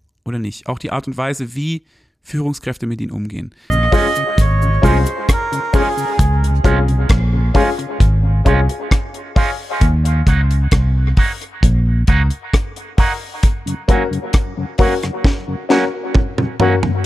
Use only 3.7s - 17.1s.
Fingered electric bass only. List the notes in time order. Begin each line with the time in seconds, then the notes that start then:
Already playing: A#1
4.38 G#1
4.83 C2
6.19 C#2
6.65 C2
7.10 A#1
8.01 G#1
8.46 C2
9.82 D#2
10.27 C#2
10.72 C2
11.63 A#1
12.09 C#2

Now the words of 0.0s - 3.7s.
oder nicht? Auch die Art und Weise, wie Führungskräfte mit ihnen umgehen.